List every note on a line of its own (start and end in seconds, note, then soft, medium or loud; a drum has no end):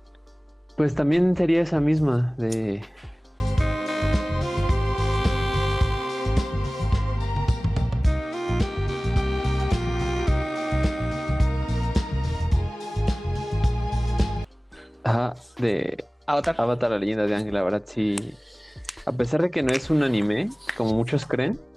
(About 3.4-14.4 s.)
3.40 8.00 C3 medium
3.40 5.49 G#3 medium
3.40 8.01 G4 medium
3.40 7.16 C5 medium
3.40 7.16 C6 loud
3.46 3.55 G1 medium
3.46 closed hi-hat medium
3.57 3.70 G#1 medium
3.57 3.85 D#4 loud
3.57 kick loud
3.57 closed hi-hat medium
3.57 muted conga soft
3.57 low conga medium
3.86 4.44 D#4 loud
3.86 open hi-hat medium
3.86 tambourine soft
4.01 4.11 G1 loud
4.01 closed hi-hat soft
4.13 kick loud
4.13 snare loud
4.13 closed hi-hat medium
4.13 tambourine medium
4.29 4.39 F1 medium
4.29 muted conga soft
4.29 high conga medium
4.41 4.72 F4 medium
4.41 open hi-hat medium
4.41 low conga medium
4.57 4.66 G1 loud
4.57 closed hi-hat medium
4.57 high conga medium
4.69 4.90 G#1 loud
4.69 7.49 G4 loud
4.69 kick loud
4.69 closed hi-hat medium
4.69 tambourine medium
4.69 muted conga soft
4.86 muted conga soft
4.98 5.19 G#1 medium
4.98 open hi-hat medium
4.98 tambourine medium
5.13 closed hi-hat soft
5.24 5.46 G1 loud
5.24 kick loud
5.24 snare loud
5.24 closed hi-hat medium
5.24 tambourine loud
5.24 muted conga soft
5.24 high conga medium
5.41 high conga medium
5.53 5.74 G1 medium
5.53 8.02 A#3 medium
5.53 open hi-hat medium
5.53 tambourine medium
5.53 high conga medium
5.53 low conga medium
5.70 closed hi-hat soft
5.81 5.93 G#1 medium
5.81 kick loud
5.81 closed hi-hat medium
5.81 muted conga soft
5.81 low conga medium
6.09 open hi-hat medium
6.09 tambourine soft
6.25 6.34 G#1 medium
6.25 closed hi-hat soft
6.37 kick loud
6.37 snare loud
6.37 closed hi-hat medium
6.37 tambourine medium
6.52 6.62 G1 medium
6.52 muted conga soft
6.52 high conga medium
6.64 open hi-hat medium
6.64 tambourine soft
6.64 low conga medium
6.80 6.90 G#1 medium
6.80 closed hi-hat medium
6.80 high conga medium
6.92 7.21 G#1 medium
6.92 kick loud
6.92 snare medium
6.92 tambourine medium
6.92 muted conga soft
7.08 muted conga soft
7.20 7.42 G1 medium
7.20 7.75 A#4 medium
7.20 7.75 A#5 medium
7.20 tambourine medium
7.36 high tom medium
7.48 kick loud
7.48 mid tom medium
7.48 tambourine loud
7.48 muted conga soft
7.48 high conga medium
7.63 7.73 G#1 medium
7.63 mid tom medium
7.63 high conga medium
7.76 7.88 A#1 medium
7.76 floor tom loud
7.76 tambourine medium
7.76 high conga medium
7.76 low conga medium
7.92 8.01 B1 medium
7.92 floor tom medium
8.03 8.16 C2 medium
8.03 12.48 C3 medium
8.03 12.49 A#3 medium
8.03 12.48 D#4 medium
8.03 8.35 D#4 medium
8.03 11.36 G4 medium
8.03 11.36 G5 medium
8.03 kick loud
8.03 closed hi-hat medium
8.03 tambourine soft
8.03 muted conga soft
8.03 low conga medium
8.32 8.62 F4 loud
8.32 open hi-hat medium
8.32 tambourine soft
8.48 8.58 A#1 medium
8.48 closed hi-hat soft
8.60 8.88 G4 loud
8.60 kick loud
8.60 snare loud
8.60 closed hi-hat medium
8.60 tambourine medium
8.60 muted conga soft
8.77 8.86 G1 medium
8.87 9.14 G4 medium
8.87 open hi-hat medium
8.87 tambourine soft
8.87 low conga medium
9.03 9.16 A#1 medium
9.03 closed hi-hat soft
9.03 high conga medium
9.15 9.37 C2 medium
9.15 9.73 G4 loud
9.15 kick loud
9.15 closed hi-hat medium
9.15 tambourine soft
9.15 muted conga soft
9.31 muted conga soft
9.44 9.65 C2 medium
9.44 open hi-hat medium
9.44 tambourine medium
9.60 closed hi-hat soft
9.71 10.01 A#1 loud
9.71 10.29 F4 loud
9.71 kick loud
9.71 snare loud
9.71 closed hi-hat medium
9.71 tambourine loud
9.71 muted conga soft
9.71 high conga medium
9.87 high conga medium
9.99 10.21 B1 medium
9.99 open hi-hat medium
9.99 tambourine soft
9.99 high conga medium
9.99 low conga medium
10.16 closed hi-hat soft
10.27 10.40 C2 medium
10.27 12.24 D#4 medium
10.27 kick loud
10.27 closed hi-hat medium
10.27 tambourine soft
10.27 muted conga soft
10.27 low conga medium
10.45 muted conga soft
10.56 open hi-hat medium
10.56 tambourine soft
10.71 10.81 C2 medium
10.71 closed hi-hat soft
10.83 kick loud
10.83 snare loud
10.83 closed hi-hat medium
10.83 tambourine medium
11.00 11.09 A#1 medium
11.11 open hi-hat medium
11.11 tambourine soft
11.11 low conga medium
11.28 11.37 C2 medium
11.28 closed hi-hat soft
11.28 high conga medium
11.40 11.61 C2 medium
11.40 12.50 A#4 medium
11.40 12.50 A#5 medium
11.40 kick loud
11.40 closed hi-hat medium
11.40 tambourine soft
11.56 muted conga soft
11.68 11.89 A#1 medium
11.68 open hi-hat medium
11.68 tambourine medium
11.83 closed hi-hat soft
11.95 kick loud
11.95 snare loud
11.95 closed hi-hat medium
11.95 tambourine loud
11.95 high conga medium
12.11 12.21 C2 medium
12.11 high conga medium
12.23 12.36 D#1 medium
12.23 open hi-hat medium
12.23 tambourine medium
12.23 high conga medium
12.23 low conga medium
12.40 12.49 E1 medium
12.40 closed hi-hat soft
12.51 12.64 F1 medium
12.51 14.44 D#3 medium
12.51 14.44 G#3 medium
12.51 14.44 F4 medium
12.51 14.44 G#4 medium
12.51 14.44 G#5 medium
12.51 kick loud
12.51 closed hi-hat medium
12.51 tambourine soft
12.51 low conga medium
12.80 open hi-hat medium
12.80 tambourine soft
12.96 13.05 G#1 medium
12.96 closed hi-hat soft
13.07 kick loud
13.07 snare loud
13.07 closed hi-hat medium
13.07 tambourine medium
13.25 13.33 F1 medium
13.35 open hi-hat medium
13.35 low conga medium
13.51 13.64 G#1 medium
13.51 closed hi-hat soft
13.51 high conga medium
13.64 13.85 A#1 medium
13.64 kick loud
13.64 closed hi-hat medium
13.64 tambourine soft
13.64 muted conga soft
13.80 muted conga soft
13.92 14.20 A#1 medium
13.92 open hi-hat medium
13.92 tambourine soft
14.07 closed hi-hat soft
14.18 14.41 G#1 medium
14.18 kick loud
14.18 snare loud
14.18 closed hi-hat medium
14.18 tambourine loud
14.18 muted conga soft
14.18 high conga medium
14.36 muted conga soft
14.36 high conga medium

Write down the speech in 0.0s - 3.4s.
Pues también sería esa misma de.